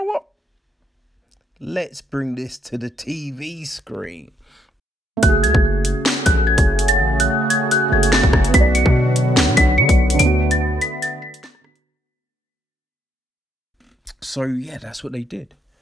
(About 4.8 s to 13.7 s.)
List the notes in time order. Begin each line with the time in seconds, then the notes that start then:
5.17 A3
5.23 F#1 C#3 A3 F#4 G#4 F#6, kick, closed hi-hat
5.29 G#4
5.43 C#2 G#6, closed hi-hat
5.55 F#1, kick
5.85 closed hi-hat
6.06 snare
6.26 A1 F#6, kick, closed hi-hat
6.47 G#6
6.58 F#1, kick, closed hi-hat
6.79 closed hi-hat
6.88 A6, closed hi-hat
6.99 A1
7.20 F#6, closed hi-hat
7.50 G#6, closed hi-hat
7.71 F#6, closed hi-hat
7.89 F#1 A3 F#4 G#6
7.95 G#4
8.03 closed hi-hat
8.12 A6, snare
8.23 F#1, kick
8.33 F#1, kick, cross-stick
8.44 B3, closed hi-hat
8.54 B1 D3 F#3 B3 F#4 B6, kick, closed hi-hat
8.60 D5
8.75 C#7, closed hi-hat
8.86 B2, kick
9.16 closed hi-hat
9.37 C#2, snare
9.48 B2
9.57 B1 B6, kick, closed hi-hat
9.78 D3 C#7
9.89 B1, kick, closed hi-hat
10.10 closed hi-hat
10.14 D3
10.19 D2 A3 B3 D7, closed hi-hat
10.26 F#4
10.51 A6, closed hi-hat
10.81 B6, closed hi-hat
11.02 A6, closed hi-hat
11.22 B6
11.34 closed hi-hat
11.44 A6, snare
11.55 cross-stick
11.61 D3 B3 B6, cross-stick
11.67 F#4
11.76 closed hi-hat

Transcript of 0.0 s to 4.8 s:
know what? Let's bring this to the TV screen.